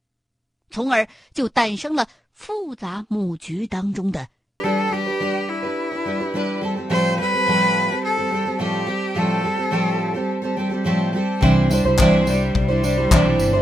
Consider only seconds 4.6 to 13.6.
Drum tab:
TB |--------|--------|--------|-x-x-x-x|
CP |--------|--------|--------|--x---x-|
BD |--------|--------|--------|o-o-o-o-|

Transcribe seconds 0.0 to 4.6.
从而就诞生了复杂木局当中的